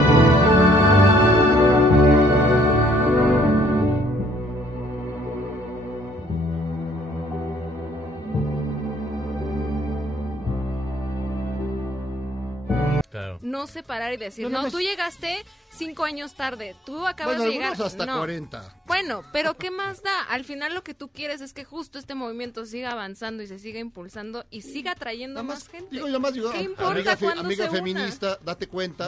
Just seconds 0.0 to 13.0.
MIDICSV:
0, 0, Header, 1, 11, 480
1, 0, Start_track
1, 0, Tempo, 717703
1, 779, Tempo, 758534
1, 1254, Time_signature, 6, 3, 24, 8
1, 2699, Tempo, 709220
1, 3659, Tempo, 684932
1, 6059, Tempo, 727273
1, 8678, End_track
2, 0, Start_track
2, 0, Title_t, "Flute section"
2, 0, Program_c, 0, 73
2, 0, Note_on_c, 0, 90, 93
2, 1227, Note_off_c, 0, 90, 0
2, 1248, Note_on_c, 0, 90, 76
2, 2455, Note_off_c, 0, 90, 0
2, 8678, End_track
3, 0, Start_track
3, 0, Title_t, "Violin section"
3, 0, Program_c, 1, 48
3, 0, Note_on_c, 1, 83, 114
3, 282, Note_on_c, 1, 81, 116
3, 294, Note_off_c, 1, 83, 0
3, 1248, Note_off_c, 1, 81, 0
3, 1250, Note_on_c, 1, 78, 96
3, 1981, Note_off_c, 1, 78, 0
3, 2704, Note_on_c, 1, 78, 35
3, 5544, Note_off_c, 1, 78, 0
3, 5562, Note_on_c, 1, 79, 56
3, 6976, Note_off_c, 1, 79, 0
3, 7002, Note_on_c, 1, 76, 44
3, 8306, Note_off_c, 1, 76, 0
3, 8464, Note_on_c, 1, 74, 84
3, 8678, Note_off_c, 1, 74, 0
3, 8678, End_track
4, 0, Start_track
4, 0, Title_t, "Oboe"
4, 0, Program_c, 2, 68
4, 0, Note_on_c, 2, 74, 93
4, 1232, Note_off_c, 2, 74, 0
4, 1251, Note_on_c, 2, 74, 66
4, 2456, Note_off_c, 2, 74, 0
4, 8678, End_track
5, 0, Start_track
5, 0, Title_t, "Grand piano"
5, 0, Program_c, 3, 0
5, 0, Control_c, 3, 64, 127
5, 0, Note_on_c, 3, 38, 77
5, 53, Note_on_c, 3, 62, 59
5, 54, Note_on_c, 3, 66, 53
5, 56, Note_on_c, 3, 69, 70
5, 268, Note_off_c, 3, 62, 0
5, 269, Note_off_c, 3, 66, 0
5, 270, Note_off_c, 3, 69, 0
5, 290, Note_on_c, 3, 62, 63
5, 297, Note_on_c, 3, 66, 64
5, 297, Note_on_c, 3, 69, 63
5, 509, Note_off_c, 3, 62, 0
5, 513, Note_off_c, 3, 66, 0
5, 513, Note_off_c, 3, 69, 0
5, 530, Note_on_c, 3, 62, 58
5, 532, Note_on_c, 3, 66, 53
5, 536, Note_on_c, 3, 69, 66
5, 752, Note_off_c, 3, 62, 0
5, 753, Note_off_c, 3, 66, 0
5, 755, Note_off_c, 3, 69, 0
5, 775, Note_on_c, 3, 62, 55
5, 780, Note_on_c, 3, 66, 60
5, 781, Note_on_c, 3, 69, 60
5, 987, Note_off_c, 3, 62, 0
5, 990, Note_off_c, 3, 66, 0
5, 990, Note_off_c, 3, 69, 0
5, 1004, Note_on_c, 3, 62, 46
5, 1008, Note_on_c, 3, 66, 51
5, 1011, Note_on_c, 3, 69, 49
5, 1226, Note_off_c, 3, 62, 0
5, 1227, Note_off_c, 3, 66, 0
5, 1229, Note_off_c, 3, 69, 0
5, 1247, Note_off_c, 3, 38, 0
5, 1247, Note_on_c, 3, 38, 56
5, 1267, Control_c, 3, 64, 0
5, 1398, Control_c, 3, 64, 127
5, 1491, Note_off_c, 3, 38, 0
5, 1493, Note_on_c, 3, 62, 52
5, 1495, Note_on_c, 3, 66, 49
5, 1497, Note_on_c, 3, 69, 50
5, 1717, Note_off_c, 3, 62, 0
5, 1717, Note_off_c, 3, 66, 0
5, 1719, Note_off_c, 3, 69, 0
5, 1741, Note_on_c, 3, 62, 44
5, 1742, Note_on_c, 3, 66, 51
5, 1745, Note_on_c, 3, 69, 59
5, 1956, Note_off_c, 3, 62, 0
5, 1957, Note_off_c, 3, 66, 0
5, 1958, Note_off_c, 3, 69, 0
5, 1979, Note_on_c, 3, 62, 49
5, 1980, Note_on_c, 3, 66, 47
5, 1980, Note_on_c, 3, 69, 48
5, 2194, Note_off_c, 3, 62, 0
5, 2194, Note_off_c, 3, 66, 0
5, 2194, Note_off_c, 3, 69, 0
5, 2214, Note_on_c, 3, 62, 49
5, 2217, Note_on_c, 3, 66, 47
5, 2217, Note_on_c, 3, 69, 51
5, 2434, Note_off_c, 3, 62, 0
5, 2436, Note_off_c, 3, 66, 0
5, 2436, Note_off_c, 3, 69, 0
5, 2453, Note_on_c, 3, 62, 44
5, 2454, Note_on_c, 3, 66, 50
5, 2455, Note_on_c, 3, 69, 48
5, 2670, Note_off_c, 3, 62, 0
5, 2671, Note_off_c, 3, 66, 0
5, 2671, Note_off_c, 3, 69, 0
5, 2692, Note_on_c, 3, 35, 31
5, 2712, Control_c, 3, 64, 0
5, 2842, Control_c, 3, 64, 127
5, 3416, Note_on_c, 3, 66, 28
5, 3417, Note_on_c, 3, 69, 29
5, 4108, Note_off_c, 3, 35, 0
5, 4108, Note_off_c, 3, 66, 0
5, 4109, Note_off_c, 3, 69, 0
5, 4134, Note_on_c, 3, 40, 40
5, 4151, Control_c, 3, 64, 0
5, 4270, Control_c, 3, 64, 127
5, 4847, Note_on_c, 3, 78, 34
5, 4849, Note_on_c, 3, 67, 38
5, 5538, Note_off_c, 3, 40, 0
5, 5540, Note_off_c, 3, 78, 0
5, 5541, Note_off_c, 3, 67, 0
5, 5569, Note_on_c, 3, 38, 46
5, 5580, Control_c, 3, 64, 0
5, 5689, Control_c, 3, 64, 127
5, 6292, Note_on_c, 3, 62, 29
5, 6294, Note_on_c, 3, 67, 35
5, 6977, Note_off_c, 3, 62, 0
5, 6978, Note_off_c, 3, 67, 0
5, 6979, Note_off_c, 3, 38, 0
5, 6994, Note_on_c, 3, 36, 29
5, 7018, Control_c, 3, 64, 0
5, 7149, Control_c, 3, 64, 127
5, 7734, Note_on_c, 3, 64, 30
5, 7737, Note_on_c, 3, 67, 35
5, 8436, Note_off_c, 3, 36, 0
5, 8438, Note_off_c, 3, 64, 0
5, 8440, Note_off_c, 3, 67, 0
5, 8470, Note_on_c, 3, 35, 52
5, 8480, Control_c, 3, 64, 0
5, 8589, Control_c, 3, 64, 127
5, 8678, Note_off_c, 3, 35, 0
5, 8678, End_track
6, 0, Start_track
6, 0, Title_t, "Violin section"
6, 0, Program_c, 4, 48
6, 0, Note_on_c, 4, 62, 78
6, 0, Note_on_c, 4, 66, 79
6, 1225, Note_off_c, 4, 62, 0
6, 1225, Note_off_c, 4, 66, 0
6, 1249, Note_on_c, 4, 66, 61
6, 1250, Note_on_c, 4, 62, 64
6, 2537, Note_off_c, 4, 62, 0
6, 2537, Note_off_c, 4, 66, 0
6, 2696, Note_on_c, 4, 69, 33
6, 4110, Note_off_c, 4, 69, 0
6, 4138, Note_on_c, 4, 67, 38
6, 6979, Note_off_c, 4, 67, 0
6, 7004, Note_on_c, 4, 67, 33
6, 8307, Note_off_c, 4, 67, 0
6, 8468, Note_on_c, 4, 66, 50
6, 8469, Note_on_c, 4, 74, 50
6, 8678, Note_off_c, 4, 66, 0
6, 8678, Note_off_c, 4, 74, 0
6, 8678, End_track
7, 0, Start_track
7, 0, Title_t, "French horn section"
7, 0, Program_c, 5, 60
7, 0, Note_on_c, 5, 62, 114
7, 0, Note_on_c, 5, 66, 111
7, 2457, Note_off_c, 5, 62, 0
7, 2457, Note_off_c, 5, 66, 0
7, 8469, Note_on_c, 5, 69, 65
7, 8471, Note_on_c, 5, 47, 61
7, 8678, Note_off_c, 5, 47, 0
7, 8678, Note_off_c, 5, 69, 0
7, 8678, End_track
8, 0, Start_track
8, 0, Title_t, "Viola section"
8, 0, Program_c, 6, 48
8, 0, Note_on_c, 6, 71, 120
8, 283, Note_off_c, 6, 71, 0
8, 291, Note_on_c, 6, 69, 96
8, 1251, Note_on_c, 6, 66, 81
8, 1253, Note_off_c, 6, 69, 0
8, 1981, Note_off_c, 6, 66, 0
8, 2692, Note_on_c, 6, 62, 36
8, 4108, Note_off_c, 6, 62, 0
8, 4136, Note_on_c, 6, 59, 45
8, 6978, Note_off_c, 6, 59, 0
8, 7003, Note_on_c, 6, 62, 41
8, 8306, Note_off_c, 6, 62, 0
8, 8471, Note_on_c, 6, 62, 60
8, 8472, Note_on_c, 6, 59, 64
8, 8678, Note_off_c, 6, 59, 0
8, 8678, Note_off_c, 6, 62, 0
8, 8678, End_track
9, 0, Start_track
9, 0, Title_t, "Clarinet"
9, 0, Program_c, 7, 71
9, 0, Note_on_c, 7, 57, 90
9, 1228, Note_off_c, 7, 57, 0
9, 1253, Note_on_c, 7, 57, 72
9, 2457, Note_off_c, 7, 57, 0
9, 8475, Note_on_c, 7, 78, 66
9, 8678, Note_off_c, 7, 78, 0
9, 8678, End_track
10, 0, Start_track
10, 0, Title_t, "Cello section"
10, 0, Program_c, 8, 48
10, 61, Note_on_c, 8, 40, 86
10, 292, Note_off_c, 8, 40, 0
10, 297, Note_on_c, 8, 42, 74
10, 532, Note_off_c, 8, 42, 0
10, 539, Note_on_c, 8, 43, 87
10, 776, Note_off_c, 8, 43, 0
10, 777, Note_on_c, 8, 45, 68
10, 1007, Note_off_c, 8, 45, 0
10, 1008, Note_on_c, 8, 47, 69
10, 1247, Note_off_c, 8, 47, 0
10, 1254, Note_on_c, 8, 50, 82
10, 1497, Note_off_c, 8, 50, 0
10, 1499, Note_on_c, 8, 47, 65
10, 1739, Note_off_c, 8, 47, 0
10, 1748, Note_on_c, 8, 45, 65
10, 1979, Note_off_c, 8, 45, 0
10, 1983, Note_on_c, 8, 47, 83
10, 2203, Note_off_c, 8, 47, 0
10, 2221, Note_on_c, 8, 45, 66
10, 2462, Note_off_c, 8, 45, 0
10, 2462, Note_on_c, 8, 43, 55
10, 2699, Note_off_c, 8, 43, 0
10, 2701, Note_on_c, 8, 47, 38
10, 4112, Note_off_c, 8, 47, 0
10, 4136, Note_on_c, 8, 40, 48
10, 5539, Note_off_c, 8, 40, 0
10, 5563, Note_on_c, 8, 38, 55
10, 6977, Note_off_c, 8, 38, 0
10, 7006, Note_on_c, 8, 36, 42
10, 8308, Note_off_c, 8, 36, 0
10, 8470, Note_on_c, 8, 50, 74
10, 8678, Note_off_c, 8, 50, 0
10, 8678, End_track
11, 0, Start_track
11, 0, Title_t, "Double bass section"
11, 0, Program_c, 10, 48
11, 57, Note_on_c, 10, 28, 88
11, 289, Note_off_c, 10, 28, 0
11, 289, Note_on_c, 10, 30, 68
11, 528, Note_off_c, 10, 30, 0
11, 530, Note_on_c, 10, 31, 79
11, 771, Note_off_c, 10, 31, 0
11, 774, Note_on_c, 10, 33, 82
11, 1006, Note_off_c, 10, 33, 0
11, 1009, Note_on_c, 10, 35, 61
11, 1247, Note_off_c, 10, 35, 0
11, 1251, Note_on_c, 10, 38, 85
11, 1495, Note_off_c, 10, 38, 0
11, 1497, Note_on_c, 10, 35, 72
11, 1738, Note_off_c, 10, 35, 0
11, 1741, Note_on_c, 10, 33, 58
11, 1975, Note_off_c, 10, 33, 0
11, 1980, Note_on_c, 10, 31, 75
11, 2213, Note_off_c, 10, 31, 0
11, 2221, Note_on_c, 10, 30, 70
11, 2459, Note_on_c, 10, 28, 60
11, 2462, Note_off_c, 10, 30, 0
11, 2692, Note_off_c, 10, 28, 0
11, 8469, Note_on_c, 10, 35, 61
11, 8678, Note_off_c, 10, 35, 0
11, 8678, End_track
0, 0, End_of_file